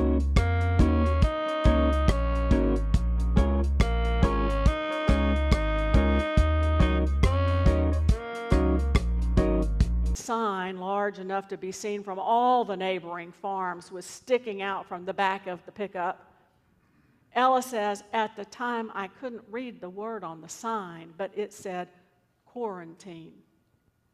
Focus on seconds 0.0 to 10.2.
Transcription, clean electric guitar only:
0.00 0.16 A#3 medium
0.00 0.16 C#4 medium
0.00 0.16 F#4 medium
0.00 0.17 A#4 loud
0.79 1.02 A#3 medium
0.79 1.02 C#4 medium
0.79 1.03 F#4 medium
0.79 1.03 A#4 loud
1.65 1.88 A#3 medium
1.65 1.88 C#4 medium
1.65 1.88 F#4 medium
1.65 1.89 A#4 medium
2.51 2.74 A#3 medium
2.51 2.74 C#4 medium
2.51 2.74 F#4 medium
2.51 2.74 A#4 medium
3.37 3.59 G#3 medium
3.37 3.60 C#4 medium
3.37 3.60 F4 loud
3.37 3.60 A#4 loud
4.23 4.45 G#3 medium
4.23 4.46 C#4 medium
4.23 4.46 F4 loud
4.23 4.46 A#4 medium
5.08 5.31 G#3 medium
5.08 5.31 C#4 medium
5.08 5.32 F4 medium
5.08 5.32 A#4 loud
5.94 6.17 G#3 medium
5.94 6.17 C#4 medium
5.94 6.17 F4 medium
5.94 6.17 A#4 medium
6.80 7.03 F#3 medium
6.80 7.03 C#4 medium
6.80 7.03 D#4 medium
6.80 7.03 A#4 medium
7.66 7.89 F#3 medium
7.66 7.89 C#4 medium
7.66 7.89 D#4 medium
7.66 7.89 A#4 medium
8.52 8.74 F#3 medium
8.52 8.74 C#4 medium
8.52 8.75 D#4 medium
8.52 8.75 A#4 loud
9.37 9.60 F#3 medium
9.37 9.60 C#4 medium
9.37 9.60 D#4 medium
9.37 9.61 A#4 loud

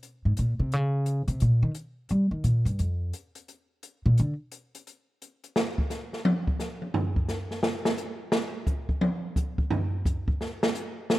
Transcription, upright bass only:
0.25 0.37 G#2 medium
0.39 0.59 A#2 medium
0.59 0.73 C3 medium
0.73 1.27 C#3 loud
1.28 1.40 C3 medium
1.42 1.62 A#2 medium
1.63 1.70 D#3 medium
2.11 2.31 G3 loud
2.31 2.43 D#3 medium
2.44 2.65 A#2 medium
2.65 2.78 G2 medium
2.79 3.11 F2 medium
4.06 4.17 A#2 medium
4.20 4.32 D3 medium

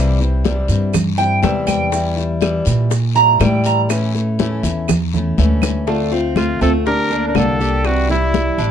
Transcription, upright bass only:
0.00 0.63 C2 medium
0.69 1.39 G2 medium
1.43 2.60 E2 medium
2.67 3.37 A#2 medium
3.40 4.57 A2 medium
4.63 5.33 E2 loud
5.38 6.55 D2 loud
6.61 7.31 D2 medium
7.35 8.52 C2 medium
8.58 8.71 A1 medium

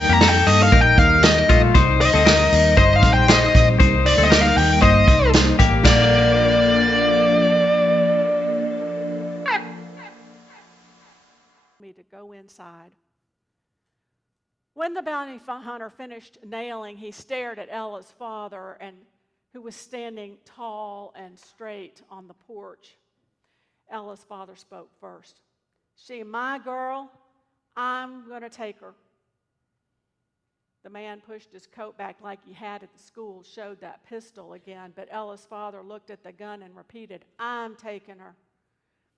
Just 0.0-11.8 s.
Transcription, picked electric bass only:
0.09 0.42 F2 medium
0.47 0.69 G2 medium
0.72 0.94 A#1 medium
0.98 1.42 D#2 loud
1.50 1.71 A#1 medium
1.75 2.08 C2 loud
2.14 2.47 D2 loud
2.53 2.74 D#2 medium
2.78 3.03 G1 loud
3.03 3.47 A#1 medium
3.55 3.77 A#1 loud
3.80 4.13 C2 loud
4.18 4.51 D2 medium
4.57 4.79 D#2 loud
4.82 5.04 G1 loud
5.08 5.51 C2 medium
5.60 5.81 A1 medium
5.85 9.55 A#1 medium

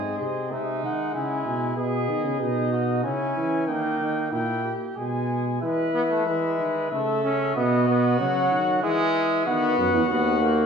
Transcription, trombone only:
0.00 0.54 C4 medium
0.52 1.76 G#3 medium
1.76 2.39 B3 medium
2.40 3.03 D#4 medium
3.04 3.66 C#4 medium
3.68 4.31 A#3 medium
4.32 4.74 A#3 medium
4.97 5.58 G#3 medium
5.62 5.92 G#3 medium
5.94 6.01 B3 medium
6.10 6.26 A3 medium
6.26 6.90 G#3 medium
6.92 7.23 A3 medium
7.24 7.55 C#4 medium
7.56 7.87 B3 loud
7.88 8.19 B3 loud
8.19 8.82 F#3 loud
8.83 9.45 G#3 loud
9.47 10.08 B3 medium
10.10 10.40 B3 loud
10.41 10.66 A#3 medium

